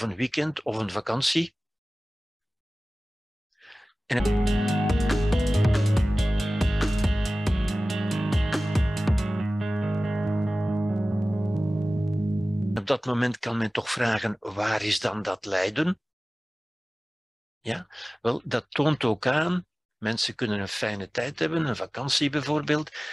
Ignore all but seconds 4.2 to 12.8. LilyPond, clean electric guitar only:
\new Staff \with { instrumentName = "Clean electric guitar" } { \clef bass \time 4/4 \key gis \minor \tempo 4 = 140 <gis, fis gis>8 gis8 dis8 gis8 gis,8 gis8 gis,8 fis8 | gis,8 gis8 dis8 gis8 gis,8 gis8 gis,8 fis8 | gis,8 gis8 dis8 gis8 gis,8 gis8 gis,8 fis8 | gis,8 gis8 dis8 gis8 gis,8 gis8 gis,8 fis8 |
gis,8 gis8 dis8 gis8 gis,8 gis8 gis,8 fis8 | }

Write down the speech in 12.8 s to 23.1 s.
op dat moment kan men toch vragen, waar is dan dat lijden? Ja, wel, dat toont ook aan, mensen kunnen een fijne tijd hebben, een vakantie bijvoorbeeld,